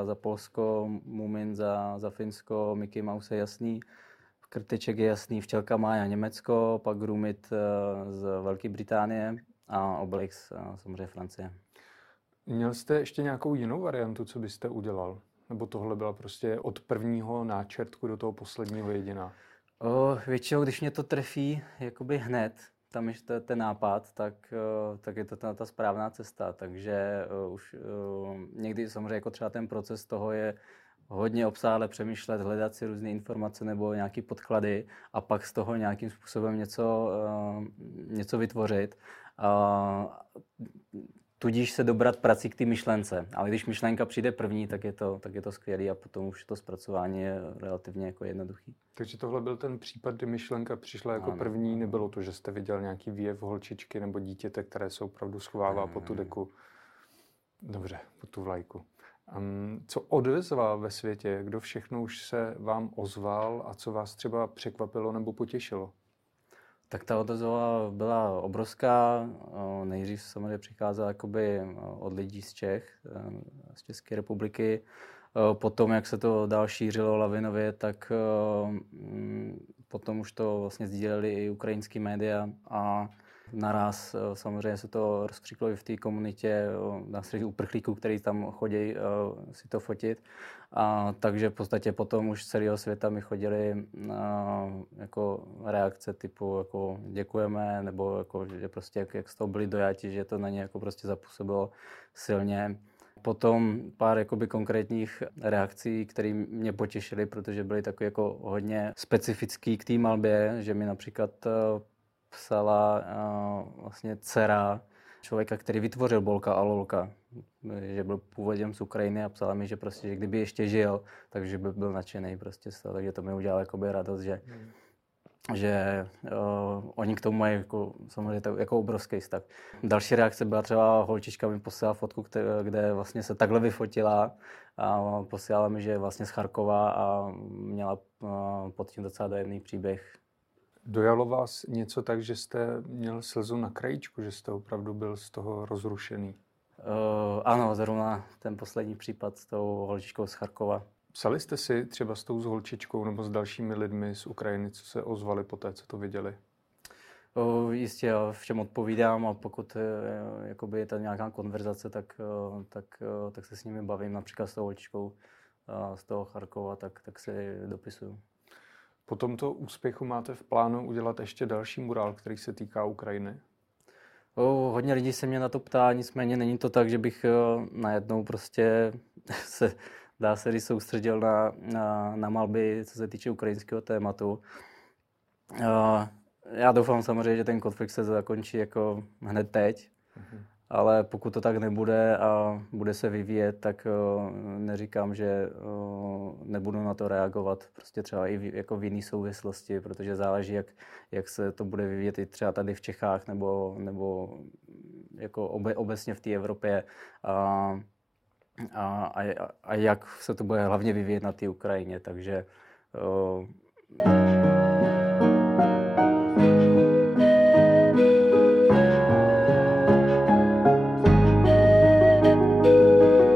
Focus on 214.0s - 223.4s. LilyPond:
<<
  \new Staff \with { instrumentName = "Pan flute" } { \time 6/8 \key gis \dorian \tempo 4. = 51 cis''2~ cis''8 r8 | b'4 dis''4 b'4 | cis''2~ cis''8 r8 | r8 dis''4 dis''8 b'4 | }
  \new Staff \with { instrumentName = "Steel-string acoustic guitar" } { \time 6/8 \key gis \dorian <fis dis' fis' ais'>8 <dis' fis' ais'>8 <fis dis' fis' ais'>8 <fis dis' fis' ais'>8 <fis dis' fis' ais'>8 <dis' fis' ais'>8 | <gis, dis gis b dis' b'>8 <gis b dis' b'>8 <gis b dis' b'>8 <gis, dis gis b dis' b'>8 <gis b dis' b'>8 <gis b dis' b'>8 | <cis fis cis' fis' ais'>8 <cis' fis' ais'>8 <fis cis' fis' ais'>8 <cis gis cis' eis' gis'>8 <gis cis' eis' gis'>8 <cis' eis' gis'>8 | <gis, dis fis b dis' gis'>4 <fis b dis' gis'>8 <gis, dis fis b dis' gis'>4 <fis b dis' gis'>8 | }
  \new Staff \with { instrumentName = "Upright piano" } { \time 6/8 \key gis \dorian fis,8 dis8 fis8 ais8 <fis eis''>8 <dis' fis''>8 | gis,8 dis8 b8 dis'8 b8 gis'8 | cis,8 ais,8 cis8 cis,8 <gis, gis''>8 <cis eis''>8 | gis16 dis'16 fis'16 gis16 dis'16 fis'16 dis'16 fis'16 dis'16 gis16 dis'16 fis'16 | }
  \new Staff \with { instrumentName = "Fretless electric bass" } { \clef bass \time 6/8 \key gis \dorian r2. | r2. | r2. | gis,,2. | }
>>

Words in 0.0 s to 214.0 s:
za Polsko, Mumin za, za Finsko, Mickey Mouse je jasný, Krteček je jasný, Včelka Mája Německo, pak Grumit z Velké Británie a Obelix samozřejmě Francie. Měl jste ještě nějakou jinou variantu, co byste udělal? Nebo tohle byla prostě od prvního náčrtku do toho posledního jediná? O, většinou, když mě to trefí jakoby hned, tam je ten nápad, tak, tak je to ta, ta správná cesta. Takže uh, už uh, někdy samozřejmě jako třeba ten proces toho je hodně obsáhle přemýšlet, hledat si různé informace nebo nějaké podklady a pak z toho nějakým způsobem něco, uh, něco vytvořit. Uh, tudíž se dobrat prací k té myšlence. Ale když myšlenka přijde první, tak je to, tak je to skvělé a potom už to zpracování je relativně jako jednoduchý. Takže tohle byl ten případ, kdy myšlenka přišla jako ano. první, nebylo to, že jste viděl nějaký výjev holčičky nebo dítěte, které se opravdu schovává po tu deku. Dobře, po tu vlajku. Um, co odezval ve světě? Kdo všechno už se vám ozval a co vás třeba překvapilo nebo potěšilo? Tak ta odezva byla obrovská. Nejdřív samozřejmě přicházela jakoby od lidí z Čech, z České republiky. Potom, jak se to dál šířilo lavinově, tak potom už to vlastně sdíleli i ukrajinský média a naraz eh, samozřejmě se to rozkřiklo i v té komunitě, na se uprchlíků, který tam chodí eh, si to fotit. A, takže v podstatě potom už z celého světa mi chodili eh, jako reakce typu jako děkujeme, nebo jako, že prostě jak, jak z toho byli dojati, že to na ně jako prostě zapůsobilo silně. Potom pár jakoby konkrétních reakcí, které mě potěšily, protože byly takové jako hodně specifický k té malbě, že mi například psala uh, vlastně dcera člověka, který vytvořil Bolka a Lolka, že byl původem z Ukrajiny a psala mi, že prostě, že kdyby ještě žil, takže by byl nadšený prostě z toho, takže to mi udělalo jakoby radost, že, hmm. že uh, oni k tomu mají jako, samozřejmě to, jako obrovský vztah. Další reakce byla třeba holčička mi posílala fotku, kde, kde vlastně se takhle vyfotila a posílala mi, že je vlastně z Charkova a měla uh, pod tím docela dojemný příběh Dojalo vás něco tak, že jste měl slzu na krajičku, že jste opravdu byl z toho rozrušený? Uh, ano, zrovna ten poslední případ s tou holčičkou z Charkova. Psali jste si třeba s tou s holčičkou nebo s dalšími lidmi z Ukrajiny, co se ozvali po té, co to viděli? Uh, jistě, já všem odpovídám a pokud uh, jakoby je tam nějaká konverzace, tak, uh, tak, tak se s nimi bavím, například s tou holčičkou z toho Charkova, tak, tak se dopisuju. Po tomto úspěchu máte v plánu udělat ještě další murál, který se týká Ukrajiny? O, hodně lidí se mě na to ptá, nicméně není to tak, že bych najednou prostě se, dá se říct, soustředil na, na, na malby, co se týče ukrajinského tématu. já doufám samozřejmě, že ten konflikt se zakončí jako hned teď, mm-hmm. Ale pokud to tak nebude a bude se vyvíjet, tak uh, neříkám, že uh, nebudu na to reagovat prostě třeba i jako v jiné souvislosti, protože záleží, jak, jak se to bude vyvíjet i třeba tady v Čechách nebo, nebo jako obe, obecně v té Evropě. Uh, a, a, a jak se to bude hlavně vyvíjet na té Ukrajině. Takže uh,